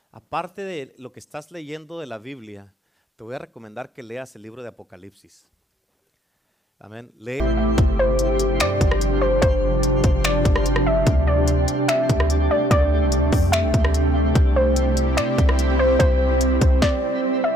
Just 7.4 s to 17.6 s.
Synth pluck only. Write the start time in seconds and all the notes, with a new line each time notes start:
Already playing: E5
7.99 C5
8.61 D5
9.21 C5
9.42 C5
10.25 D5
10.86 E5
11.27 D5
11.88 E5
12.51 D5
12.71 D5
13.52 E5
14.56 C5
15.17 D5
15.79 C5
15.99 C5
16.82 D5
17.44 E5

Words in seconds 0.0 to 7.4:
Aparte de lo que estás leyendo de la Biblia, te voy a recomendar que leas el libro de Apocalipsis. Amén. Lee